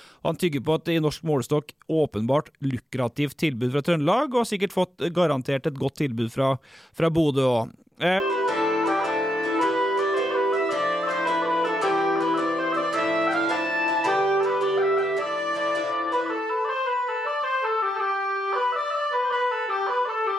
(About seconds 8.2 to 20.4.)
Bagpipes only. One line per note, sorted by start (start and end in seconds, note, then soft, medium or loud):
8.30 8.48 B4 medium
8.48 8.84 A4 medium
8.84 9.00 G4 medium
8.84 8.87 B4 medium
9.00 9.04 B4 medium
9.04 9.59 A4 medium
9.59 9.99 B4 loud
9.99 10.14 D5 medium
10.14 10.30 C5 loud
10.30 10.52 B4 medium
10.30 10.34 D5 medium
10.52 10.69 E5 medium
10.69 11.03 D5 medium
11.03 11.07 E5 medium
11.07 11.26 C5 medium
11.26 11.42 B4 medium
11.42 11.64 B4 medium
11.42 11.46 D5 medium
11.64 11.82 A4 medium
11.82 12.16 G4 medium
12.16 12.34 B4 loud
12.16 12.20 D5 loud
12.34 12.58 D5 medium
12.34 12.38 E5 medium
12.58 12.72 C5 medium
12.72 12.77 E5 medium
12.77 12.94 D5 medium
12.94 13.27 E5 medium
13.27 13.32 G5 medium
13.32 13.51 F5 loud
13.51 14.04 A5 loud
14.04 14.40 G4 loud
14.04 14.07 B5 loud
14.40 14.46 A4 medium
14.46 14.63 B4 loud
14.63 14.78 D5 loud
14.78 14.82 G5 loud
14.82 14.97 E5 loud
14.97 15.01 G5 loud
15.01 15.21 E5 loud
15.21 16.13 D5 loud
16.13 16.26 B4 medium
16.26 16.30 D5 medium
16.30 16.50 A4 medium
16.50 16.65 B4 medium
16.65 16.69 D5 medium
16.69 16.87 C5 medium
16.87 17.09 B4 medium
17.09 17.27 A4 medium
17.27 17.44 D5 medium
17.44 17.65 C5 medium
17.65 17.82 A4 medium
17.82 17.96 G4 medium
17.96 18.00 A4 medium
18.00 18.53 G4 medium
18.53 18.72 B4 medium
18.53 18.56 D5 medium
18.72 18.90 D5 medium
18.72 18.76 E5 medium
18.90 19.13 D5 medium
18.90 18.94 E5 medium
19.13 19.30 B4 medium
19.30 19.52 B4 medium
19.30 19.34 D5 medium
19.52 19.70 A4 medium
19.70 19.87 G4 medium
19.87 20.05 B4 medium
19.87 19.90 D5 medium
20.05 20.27 A4 medium
20.05 20.09 D5 medium
20.27 20.39 G4 medium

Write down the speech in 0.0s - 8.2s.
Han tygger på at i norsk målestokk åpenbart lukrativt tilbud fra Trøndelag, og har sikkert fått garantert et godt tilbud fra, fra Bodø òg.